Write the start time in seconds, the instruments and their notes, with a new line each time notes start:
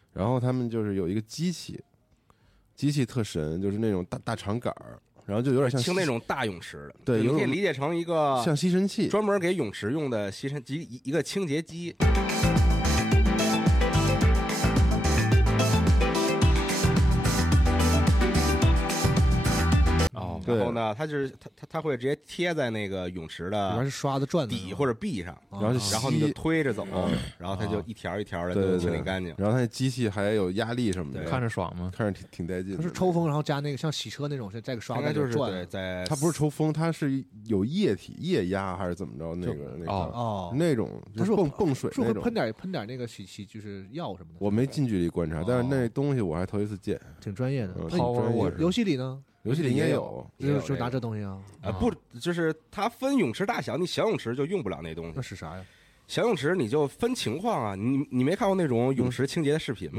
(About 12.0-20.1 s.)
Already playing: string section G5
12.01 slap bass A1, electric grand piano E3 G3 A3 C4 G4, synth arpeggio sound E3, clean electric guitar A4, kick, closed hi-hat
12.15 synth arpeggio sound G3, finger snap, closed hi-hat
12.29 synth arpeggio sound A3, finger snap, open hi-hat
12.42 slap bass A1, electric grand piano E3 G3 A3 C4 G4, synth arpeggio sound E3, clean electric guitar C5, closed hi-hat
12.56 synth arpeggio sound G3, kick, snare, closed hi-hat
12.70 synth arpeggio sound A3, closed hi-hat
12.84 slap bass D2, electric grand piano E3 G3 A3 C4 G4, synth arpeggio sound E3, open hi-hat
12.97 slap bass A2, synth arpeggio sound G3, closed hi-hat
13.11 synth arpeggio sound E3, clean electric guitar G4, kick, closed hi-hat
13.25 electric grand piano E3 G3 A3 C4 G4, synth arpeggio sound G3, closed hi-hat
13.39 electric grand piano E3 G3 A3 C4 A4, synth arpeggio sound A3, clean electric guitar E5, open hi-hat
13.52 synth arpeggio sound E3, clean electric guitar A5, closed hi-hat
13.66 synth arpeggio sound G3, kick, snare, closed hi-hat
13.80 electric grand piano E3 G3 A3 C4 G4, synth arpeggio sound A3, clean electric guitar B4, closed hi-hat
13.93 slap bass G1, electric grand piano E3 G3 A3 C4 G4, synth arpeggio sound E3, clean electric guitar E4, open hi-hat
14.08 synth arpeggio sound G3, clean electric guitar C5, closed hi-hat
14.21 slap bass A1, electric grand piano E3 G3 A3 C4 G4, synth arpeggio sound E3, clean electric guitar A4, kick, closed hi-hat
14.35 synth arpeggio sound G3, closed hi-hat
14.49 synth arpeggio sound A3, finger snap, open hi-hat
14.63 slap bass A1, electric grand piano E3 G3 A3 C4 G4, synth arpeggio sound E3, clean electric guitar C5, snare, closed hi-hat
14.76 synth arpeggio sound G3, kick, snare, closed hi-hat
14.91 synth arpeggio sound A3, closed hi-hat
15.04 slap bass D2, electric grand piano E3 G3 A3 C4 G4, synth arpeggio sound E3, open hi-hat
15.17 slap bass A2, synth arpeggio sound G3, closed hi-hat
15.32 synth arpeggio sound E3, clean electric guitar G4, kick, closed hi-hat
15.46 electric grand piano E3 G3 A3 C4 G4, synth arpeggio sound G3, closed hi-hat
15.59 electric grand piano E3 G3 A3 C4 A4, synth arpeggio sound C4, clean electric guitar E5, open hi-hat
15.73 slap bass E2, synth arpeggio sound A3, clean electric guitar A5, closed hi-hat
15.87 synth arpeggio sound G4, kick, snare, closed hi-hat
16.01 electric grand piano E3 G3 A3 C4 G4, synth arpeggio sound A3, clean electric guitar B4, closed hi-hat
16.14 electric grand piano E3 G3 A3 C4 G4, clean electric guitar E4, synth arpeggio sound G4, open hi-hat
16.28 synth arpeggio sound E3, clean electric guitar C5, closed hi-hat
16.42 slap bass E1, synth arpeggio sound D3, electric grand piano E3 G3 B3 D4 G4, clean electric guitar E4, string section G4, kick, closed hi-hat, ride, crash, shaker
16.56 synth arpeggio sound E3, finger snap, closed hi-hat, shaker
16.69 synth arpeggio sound G3, finger snap, open hi-hat, shaker
16.83 slap bass E1, synth arpeggio sound D3, electric grand piano E3 G3 B3 D4 G4, clean electric guitar G4, closed hi-hat, low conga, shaker
16.96 synth arpeggio sound E3, kick, snare, closed hi-hat, ride, shaker
17.11 synth arpeggio sound G3, closed hi-hat, shaker
17.24 slap bass A1, synth arpeggio sound D3, electric grand piano E3 G3 B3 D4 G4, open hi-hat, shaker
17.38 slap bass E2, synth arpeggio sound E3, closed hi-hat, shaker
17.52 synth arpeggio sound D3, clean electric guitar D4, kick, closed hi-hat, ride, shaker
17.65 electric grand piano E3 G3 B3 D4 G4, synth arpeggio sound E3, closed hi-hat, shaker
17.79 electric grand piano E3 G3 B3 D4 A4, synth arpeggio sound G3, clean electric guitar B4, open hi-hat, high conga, shaker
17.93 synth arpeggio sound D3, clean electric guitar E5, closed hi-hat, shaker
18.07 synth arpeggio sound E3, kick, snare, closed hi-hat, ride, shaker
18.20 electric grand piano E3 G3 B3 D4 G4, synth arpeggio sound G3, clean electric guitar F#4, closed hi-hat, high conga, shaker
18.34 slap bass D2, synth arpeggio sound D3, electric grand piano E3 G3 B3 D4 G4, clean electric guitar B3, open hi-hat, low conga, shaker
18.48 synth arpeggio sound E3, clean electric guitar G4, closed hi-hat, shaker
18.62 slap bass E1, synth arpeggio sound D3, electric grand piano E3 G3 B3 D4, clean electric guitar E4, kick, closed hi-hat, ride, shaker
18.76 synth arpeggio sound E3, closed hi-hat, shaker
18.89 synth arpeggio sound G3, finger snap, open hi-hat, shaker
19.03 slap bass E1, synth arpeggio sound D3, electric grand piano E3 G3 B3 D4 G4, clean electric guitar G4, snare, closed hi-hat, low conga, shaker
19.16 synth arpeggio sound E3, kick, snare, closed hi-hat, ride, shaker
19.31 synth arpeggio sound G3, closed hi-hat, shaker
19.45 slap bass A1, synth arpeggio sound D3, electric grand piano E3 G3 B3 D4 G4, open hi-hat, shaker
19.59 slap bass E2, synth arpeggio sound E3, closed hi-hat, shaker
19.72 synth arpeggio sound D3, clean electric guitar D4, kick, closed hi-hat, ride, shaker
19.86 electric grand piano E3 G3 B3 D4 G4, synth arpeggio sound E3, closed hi-hat, shaker
19.99 electric grand piano E3 G3 B3 D4 A4, synth arpeggio sound G3, clean electric guitar B4, open hi-hat, high conga, shaker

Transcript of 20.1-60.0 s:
哦然后呢，它就是它它它会直接贴在那个泳池里边的是刷子转的底或者壁上，啊然后然后你就推着走嗯，然后它就一条一条的就清，理干净。然后它那机器还有压力什么的，看着爽吗？看着挺挺带劲的。它是抽风，然后加那个像洗车那种，是这个刷应该就是转对，在它不是抽风，它是有液体液压还是怎么着？那个那个哦，那种它就是蹦蹦水是不是喷。点喷点那个就是药什么的？我没近距离观察，但是那东西我还头一次见。挺专业的。游戏里呢？游戏里应该有，就就拿也有这个这东西啊？啊不，就是它分泳池大小，你小泳池就用不了那东西，那是啥呀？小泳池你就分情况啊。你你没看过那种泳池清洁的视频吗？